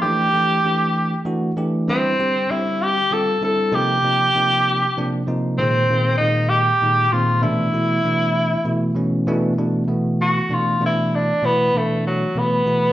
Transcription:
<<
  \new Staff \with { instrumentName = "Tenor saxophone" } { \time 6/8 \key e \phrygian \tempo 4. = 65 g'2 r4 | c'4 e'8 g'8 a'8 a'8 | g'2~ g'8 r8 | c'4 ees'8 g'4 f'8 |
e'2~ e'8 r8 | \key b \minor r4. fis'8 eis'8 e'8 | d'8 b8 a8 fis8 b4 | }
  \new Staff \with { instrumentName = "Tine electric piano" } { \clef bass \time 6/8 \key e \phrygian <e a d' g'>8 <e a d' g'>8 <e a d' g'>4 <e a d' fis'>8 <e a d' g'>8 | <d g c' e'>8 <d g c' g'>8 <d g c' g'>4 <d g c' f'>8 <d g c' e'>8 | <c f bes ees'>8 <c f bes ees'>8 <c f bes ees'>4 <c f bes d'>8 <c f bes ees'>8 | <bes, ees aes c'>8 <bes, ees aes bes>8 <bes, ees aes bes>4 <bes, ees aes ees'>8 <bes, ees aes c'>8 |
<b, e a d'>8 <b, e a e'>8 <b, e a d'>4 <b, e a e'>8 <b, e a cis'>8 | \key b \minor <b, e a d'>8 <b, e a d'>8 <b, e a b>4 <b, e a d'>8 <b, e a d'>8~ | <b, e a d'>8 <b, e a e'>8 <b, e a d'>4 <b, e a b>8 <b, e a e'>8 | }
>>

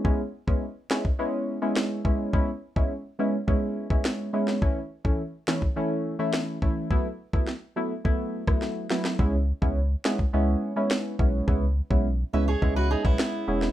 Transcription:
<<
  \new Staff \with { instrumentName = "Steel-string acoustic guitar" } { \time 4/4 \key cis \minor \tempo 4 = 105 r1 | r1 | r1 | r1 |
r1 | r4. <b' e''>16 <gis' cis''>8 <fis' b'>16 <dis' gis'>16 <b e'>4~ <b e'>16 | }
  \new Staff \with { instrumentName = "Synth stab" } { \time 4/4 \key cis \minor <gis b cis' e'>16 r8 <gis b cis' e'>16 r8 <gis b cis' e'>16 r16 <gis b cis' e'>8. <gis b cis' e'>8. <gis b cis' e'>8 | <gis b cis' e'>16 r8 <gis b cis' e'>16 r8 <gis b cis' e'>16 r16 <gis b cis' e'>8. <gis b cis' e'>8. <gis b cis' e'>8 | <e a cis' e'>16 r8 <e a cis' e'>16 r8 <e a cis' e'>16 r16 <e a cis' e'>8. <e a cis' e'>8. <e a cis' e'>8 | <fis a b e'>16 r8 <fis a b e'>16 r8 <fis a b e'>16 r16 <fis a b e'>8. <fis a b e'>8. <fis a b e'>8 |
<gis b cis' e'>16 r8 <gis b cis' e'>16 r8 <gis b cis' e'>16 r16 <gis b cis' e'>8. <gis b cis' e'>8. <gis b cis' e'>8 | <gis b cis' e'>16 r8 <gis b cis' e'>16 r8 <gis b cis' e'>16 r16 <gis b cis' e'>8. <gis b cis' e'>8. <gis b cis' e'>8 | }
  \new Staff \with { instrumentName = "Sub bass" } { \clef bass \time 4/4 \key cis \minor r1 | r1 | r1 | r1 |
cis,8. cis,8. r8 cis,8 r4 b,,8 | cis,8. b,,8. cis,8 cis,8. b,,16 r8 e,,8 | }
  \new DrumStaff \with { instrumentName = "Drums" } \drummode { \time 4/4 bd8. bd16 r8 sn16 bd16 r4 sn8 bd8 | bd8. bd16 r4 bd8. bd16 sn8. sn16 | bd8. bd16 r8 sn16 bd16 r4 sn8 bd8 | bd8. bd16 sn4 bd8. <bd ss>16 sn8 sn16 sn16 |
bd8. bd16 r8 sn16 bd16 r4 sn8 bd8 | bd8. bd16 r4 bd8. bd16 sn8. sn16 | }
>>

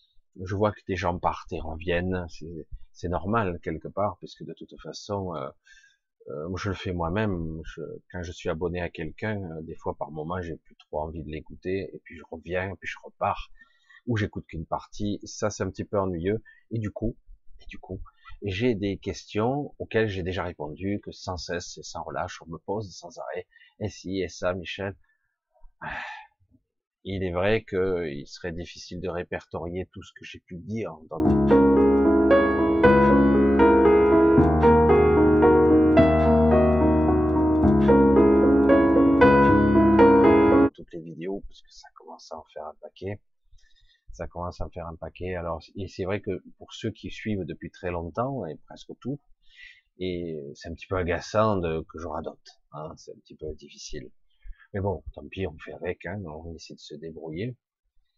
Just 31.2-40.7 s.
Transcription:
\new Staff \with { instrumentName = "Grand piano" } { \time 3/4 \key cis \dorian \tempo 4 = 114 << { r8 ais'8 gis'4 cis''4 | b'4. ais'8 gis'4 | r8 ais'8 gis'4 ais'4 | e''4 dis''4. r8 |
r8 ais'8 gis'4 cis''4 | b'4. ais'8 gis'4 | } \\ { cis,8 cis'4 e'8 gis'8 e'8 | cis,8 cis'8 gis'8 e'4 e'8 | dis,8 ais8 fis'8 dis'8 fis'8 dis'8 | dis,8 ais8 fis'8 dis'8 fis'8 dis'8 |
cis,8 cis'8 e'8 cis'8 e'8 cis'8 | cis,8 gis,8 e'8 cis'8 e'8 cis'8 | } >> }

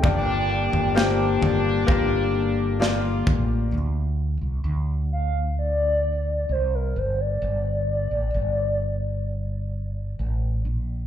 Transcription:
<<
  \new Staff \with { instrumentName = "Soft synth lead" } { \time 4/4 \key g \minor \tempo 4 = 65 g''2~ g''8 r4. | r4. f''8 d''4 c''16 bes'16 c''16 d''16~ | d''2~ d''8. r4 r16 | }
  \new Staff \with { instrumentName = "Felt piano" } { \time 4/4 \key g \minor <bes f' g' d''>4 <bes f' g' c''>4 <bes f' g' bes'>4 <bes f' g' d''>4 | r1 | r1 | }
  \new Staff \with { instrumentName = "Felt piano" } { \clef bass \time 4/4 \key g \minor g,4. r2 r8 | r1 | r1 | }
  \new Staff \with { instrumentName = "French horn section" } { \time 4/4 \key g \minor d'4 d'2 f'4 | r1 | r1 | }
  \new Staff \with { instrumentName = "French horn section" } { \time 4/4 \key g \minor <d g bes f' g'>1 | r1 | r1 | }
  \new Staff \with { instrumentName = "Fretless electric bass" } { \clef bass \time 4/4 \key g \minor g,,8. g,,8. g,,8 g,,4. a,,8 | d,8. c,16 d,2 c,8 g,,8 | g,,8. a,,16 g,,2 a,,8 bes,,8 | }
  \new DrumStaff \with { instrumentName = "Drums" } \drummode { \time 4/4 <bd tomfh>8. tomfh16 sn8 tomfh8 <bd tomfh>4 sn8 <bd tomfh>8 | r4 r4 r4 r4 | r4 r4 r4 r4 | }
>>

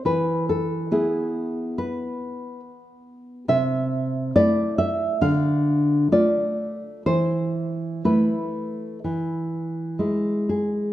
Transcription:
\new Staff \with { instrumentName = "Nylon-string guitar" } { \time 4/4 \key e \phrygian \tempo 4 = 68 << { b'8 a'8 gis'4 b'4 r4 | e''4 d''8 e''8 f''4 d''4 | c''4 b'2~ b'8 gis'8 | } \\ { e4 <b e'>2. | c4 <a e'>4 d4 <a f'>4 | e4 <a e'>4 e4 <gis e'>4 | } >> }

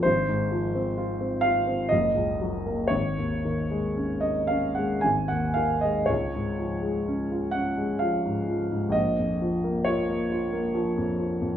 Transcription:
<<
  \new Staff \with { instrumentName = "Grand piano" } { \time 3/4 \key des \major \tempo 4 = 63 c''4. f''8 ees''4 | des''4~ des''16 ees''16 f''16 ges''16 aes''16 ges''16 f''16 ees''16 | des''4. ges''8 f''4 | ees''4 des''2 | }
  \new Staff \with { instrumentName = "Grand piano" } { \clef bass \time 3/4 \key des \major aes,,16 aes,16 f16 c'16 f'16 c'16 f'16 c'16 ges,,16 des,16 ges16 bes16 | aes,,16 ees,16 ees16 aes16 des'16 ees'16 des'16 aes16 aes,,16 ees,16 ees16 aes16 | des,16 aes,16 f16 aes16 des'16 f'16 des'16 aes16 f16 aes,16 f16 aes,16 | bes,,16 f,16 f16 bes16 f'16 bes16 f'16 bes16 f16 f,16 f16 f,16 | }
>>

